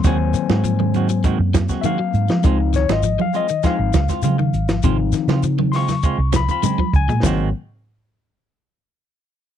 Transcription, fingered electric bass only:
\new Staff \with { instrumentName = "Fingered electric bass" } { \clef bass \time 4/4 \key aes \mixolydian \tempo 4 = 100 ees,8 r16 aes,4. ges,8 r8. aes,16 f16 | des,8. aes,,8 r4 aes,,16 des,16 r16 des8 aes,,8 | aes,,8 r16 des4. c,8 r8. des,16 bes,16 | aes,,8 r2. r8 | }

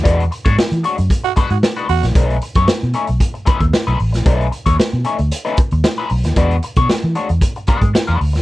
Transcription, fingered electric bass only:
\new Staff \with { instrumentName = "Fingered electric bass" } { \clef bass \time 4/4 \key b \mixolydian \tempo 4 = 114 e,8 r16 gis,16 r16 e16 r16 fis,16 r8. gis,16 r8 e,16 ais,,16 | b,,8 r16 fis,16 r16 b,16 r16 b,,16 r8. dis,16 r16 b,,16 a,,16 ais,,16 | b,,8 r16 dis,16 r16 b,16 r16 d,16 r8. dis,16 r8 b,,16 dis,16 | e,8 r16 b,16 r16 e16 r16 e,16 r8. gis,16 r16 e,16 d,16 dis,16 | }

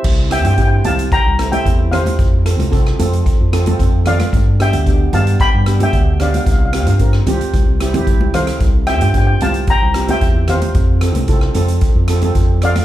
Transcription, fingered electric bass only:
\new Staff \with { instrumentName = "Fingered electric bass" } { \clef bass \time 4/4 \key c \mixolydian \tempo 4 = 112 c,8. g,8. c,8 r16 c,8. e,4 | f,8. c,8. f,8 r16 f,8. f,4 | g,8. d,8. g,8 r16 g,8. d,4 | c,8. g,8. c,16 r16 c,16 c,8. c,4 |
c,8. g,8. c,8 r16 c,8. e,4 | f,8. c,8. f,8 r16 f,8. f,4 | }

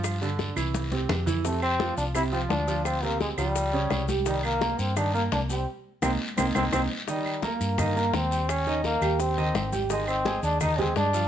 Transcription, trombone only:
\new Staff \with { instrumentName = "Trombone" } { \time 4/4 \key c \minor \tempo 4 = 170 r1 | a8 c'4 d'8 e'8 c'8 d'4 | c'8 bes8 aes8 g2 r8 | g8 bes4 c'8 d'8 bes8 d'8 c'8 |
r4 c'8 r8 c'8 c'8 c'8 r8 | g4 bes2 c'4 | des'4 bes4 c'4. r8 | aes8 c'4 d'8 ees'8 c'8 d'4 | }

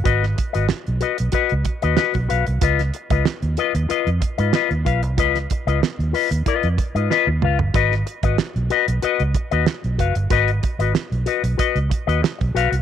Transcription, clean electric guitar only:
\new Staff \with { instrumentName = "Clean electric guitar" } { \time 4/4 \key gis \dorian \tempo 4 = 94 <fis' b' dis''>16 r8 <fis' b' dis''>16 r8 <fis' b' dis''>16 r16 <fis' b' dis''>16 r8 <fis' b' dis''>16 <fis' b' dis''>16 r16 <fis' b' eis''>16 r16 | <eis' b' dis''>16 r8 <eis' b' dis''>16 r8 <eis' b' dis''>16 r16 <eis' b' dis''>16 r8 <eis' b' dis''>16 <eis' b' dis''>16 r16 <eis' b' eis''>16 r16 | <eis' b' dis''>16 r8 <eis' b' dis''>16 r8 <eis' b' dis''>16 r16 <eis' b' dis''>16 r8 <eis' b' dis''>16 <eis' b' dis''>16 r16 <eis' b' eis''>16 r16 | <fis' b' dis''>16 r8 <fis' b' dis''>16 r8 <fis' b' dis''>16 r16 <fis' b' dis''>16 r8 <fis' b' dis''>16 r8 <fis' b' eis''>16 r16 |
<fis' b' dis''>16 r8 <fis' b' dis''>16 r8 <fis' b' dis''>16 r16 <fis' b' dis''>16 r8 <fis' b' dis''>16 r8 <fis' b' eis''>16 r16 | }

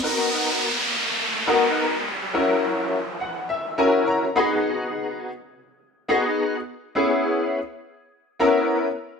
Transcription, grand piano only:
\new Staff \with { instrumentName = "Grand piano" } { \time 4/4 \key b \major \tempo 4 = 104 << { r1 | r4. fis''8 e''8 gis''8 ais''8 b''8 | r1 | r1 | } \\ { <b dis' fis' ais'>4 r4. <b dis' fis' ais'>4 r8 | <cis' e' fis' ais'>4 r4. <cis' e' fis' ais'>4 <b dis' fis' gis'>8~ | <b dis' fis' gis'>4 r4. <b dis' fis' gis'>4 r8 | <b cis' e' gis'>4 r4. <b cis' e' ais'>4 r8 | } >> }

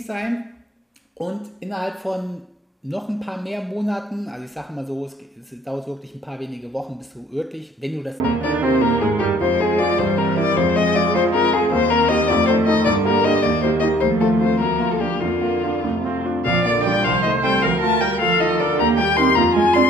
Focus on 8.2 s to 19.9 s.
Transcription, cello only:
\new Staff \with { instrumentName = "Cello" } { \clef bass \time 6/8 \key f \dorian \tempo 4. = 104 bes,8 d8 c8 bes,8 aes,8 g,8 | aes4. e4. | f4. aes4. | \key bes \major ees2. |
d4. ees4. | f4. f4. | d4. c4 r8 | f8 d8 g8 f8 ees8 g8 |
f8 a8 g8 f8 ees8 d8 | bes8 g8 c'8 bes8 aes8 c'8 | }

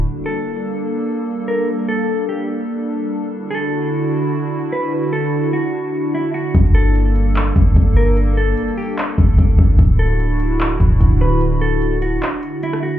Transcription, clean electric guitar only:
\new Staff \with { instrumentName = "Clean electric guitar" } { \time 4/4 \key g \lydian \tempo 4 = 148 r8 a'4. r4. bes'8 | r8 a'4 g'8 r2 | r8 a'4. r4. b'8 | r8 a'4 fis'4. e'8 fis'8 |
r8 a'4. r4. bes'8 | r8 a'4 g'8 r2 | r8 a'4. r4. b'8 | r8 a'4 fis'4. e'8 fis'8 | }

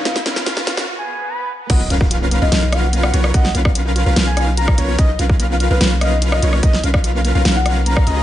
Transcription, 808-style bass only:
\new Staff \with { instrumentName = "808-style bass" } { \clef bass \time 4/4 \key b \lydian \tempo 4 = 146 b,,8 b,,4~ b,,16 b,,16 r2 | b,,8 b,,4~ b,,16 b,,16 b,,4. b,,8 | b,,8 b,,4~ b,,16 b,,16 b,,4. b,,8 | b,,8 b,,4~ b,,16 b,,16 b,,4. b,,8 |
b,,8 b,,4~ b,,16 b,,16 b,,4. cis,8 | }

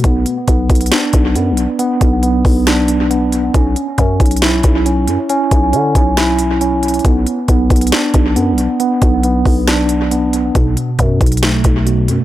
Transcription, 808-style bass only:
\new Staff \with { instrumentName = "808-style bass" } { \clef bass \time 4/4 \key b \minor \tempo 4 = 137 b,,8 r8 b,,8 b,,8 r8 b,,8 fis,16. b,,16. r16 | r8 b,,4 b,,2~ b,,8 | b,,8 r8 fis,8 b,,4 b,,4 fis,16 r16 | r8 b,,8 d8 b,,2~ b,,8 |
b,,8 r8 b,,8 b,,8 r8 b,,8 fis,16. b,,16. r16 | r8 b,,4 b,,2~ b,,8 | b,,8 r8 fis,8 b,,4 b,,4 fis,16 r16 | }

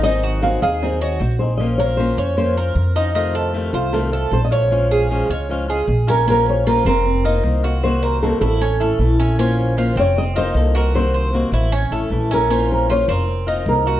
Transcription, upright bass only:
\new Staff \with { instrumentName = "Upright bass" } { \clef bass \time 4/4 \key bes \minor \tempo 4 = 154 aes,,4. ees,4. bes,,4~ | bes,,4. f,4. f,4~ | f,4. c,4. bes,,4~ | bes,,4. des,4. bes,,4~ |
bes,,4. f,,4. c,4~ | c,4. a,,4. bes,,4~ | bes,,4. f,,4. c,4~ | c,4. a,,4 a,,8 bes,,4~ |
bes,,4. f,,4. c,4 | }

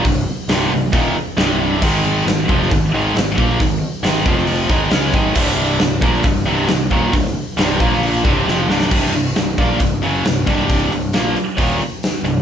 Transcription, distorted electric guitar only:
\new Staff \with { instrumentName = "Distorted electric guitar" } { \clef bass \time 4/4 \key c \phrygian \tempo 4 = 135 <c, g,>8 r8 <c, g, c>8 <c, g,>8 <ees, bes, ees>8 r8 <c, g, c>4 | <aes, ees aes>4 <aes, ees>8 <f, c f>8 <aes, ees>8 <aes, ees aes>8 <aes, ees>8 <bes, f bes>8 | <aes, ees>8 r8 <aes, ees aes>8 <f, c f>4 <aes, ees aes>8 <des aes des'>8 <aes, ees aes>8 | <c, g, c>4 <c, g,>8 <bes, f bes>8 <c, g,>8 <c, g, c>8 <c, g,>8 <ees, bes, ees>8 |
<c, g,>8 r8 <c, g, c>8 <bes, f bes>4 <c, g, c>8 <f, c f>8 <c, g, c>8 | <c, g, c>8 <c, g,>8 <c, g,>8 <bes, f bes>8 <c, g,>8 <fis, des fis>8 <c, g,>8 <c, g, c>8~ | <c, g, c>8 <c, g,>8 <bes, f bes>8 r8 <ees, bes, ees>8 r4 <c, g,>8 | }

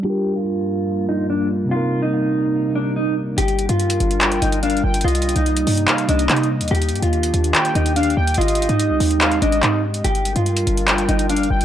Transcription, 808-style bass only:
\new Staff \with { instrumentName = "808-style bass" } { \clef bass \time 4/4 \key g \phrygian \tempo 4 = 144 r1 | r1 | g,,8. g,8. g,,4 g,,4 g,,8 | c,8. c,8. g,8 r8 c,8 c8. ees,16 |
ees,8 g,16 ees,8. ees,8 r8 ees,4 ees,8 | aes,,8. aes,8 c,16 ees,4 aes,,8 aes,4 | g,,8. g,8. g,,4 g,,4 g,,8 | }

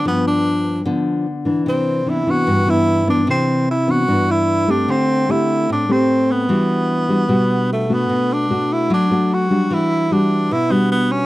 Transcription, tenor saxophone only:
\new Staff \with { instrumentName = "Tenor saxophone" } { \time 4/4 \key e \minor \tempo 4 = 149 b8 d'4. r2 | c'4 e'8 fis'4 e'4 d'8 | c'4 e'8 fis'4 e'4 d'8 | c'4 e'4 d'8 c'4 b8~ |
b2. a8 b8~ | b8 d'4 e'8 d'4 fis'4 | e'4 d'4 e'8 b8 b8 cis'8 | }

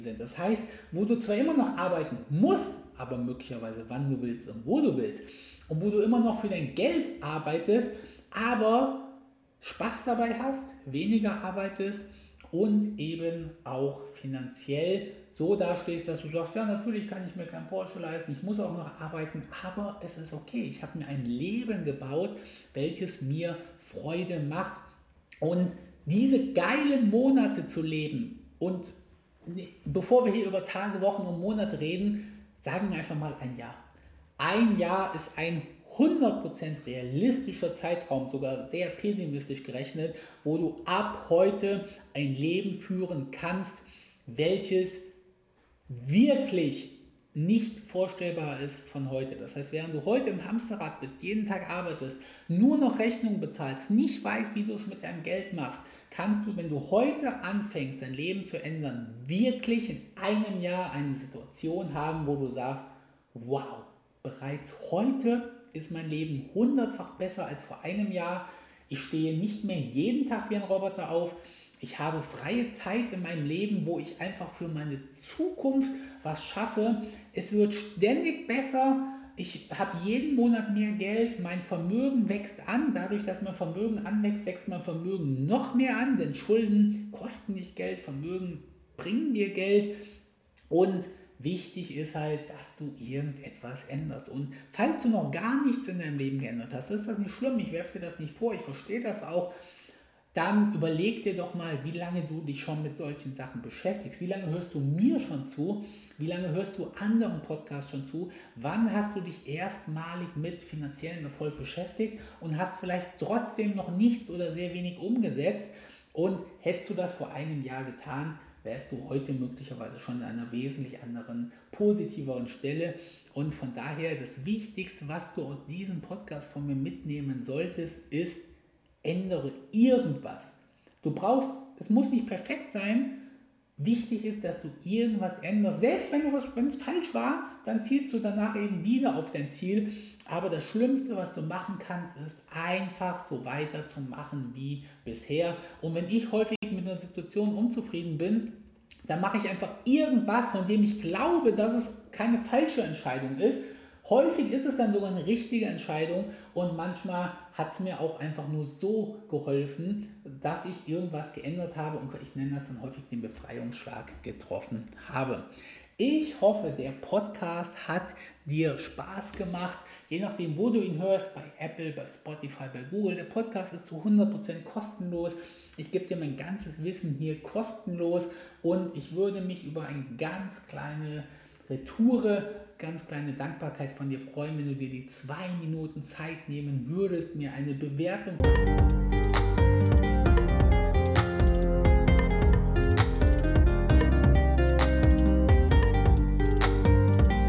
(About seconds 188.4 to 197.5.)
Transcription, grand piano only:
\new Staff \with { instrumentName = "Grand piano" } { \clef bass \time 4/4 \key f \dorian \tempo 4 = 132 g,8 d8 g,8 g,8 g,8 d8 g8 bes8 | f,8 c8 f,8 f,8 f,8 c8 f8 aes8 | f,8 c8 f,8 f,8 f,8 c8 f8 aes8 | c8 ees8 c8 c8 c8 ees8 g8 c'8 |
g,8 d8 g,8 g,8 g,8 d8 g8 bes8 | }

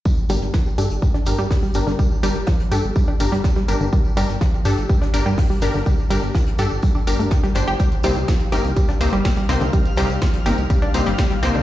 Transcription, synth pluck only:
\new Staff \with { instrumentName = "Synth pluck" } { \clef bass \time 4/4 \key g \minor \tempo 4 = 124 g16 r16 g16 r16 f16 r16 g'16 r16 g16 d'16 r16 g16 r16 g16 r16 d16 | g16 r16 g16 r16 f16 r16 g'16 r16 g16 d'16 r16 g16 r16 g16 r16 d16 | g16 r16 g16 r16 f16 r16 g'16 r16 g16 d'16 r16 g16 r16 g16 r16 d16 | g16 r16 g16 r16 f16 r16 g'16 r16 g16 d'16 r16 a16 r16 g16 r16 g'16 |
g16 r16 g16 r16 f16 r16 g'16 r16 g16 d'16 r16 g16 g16 g16 r16 d16 | g16 r16 g16 r16 f16 r16 g'16 r16 g16 d'16 r16 g16 g16 g16 r16 d16 | }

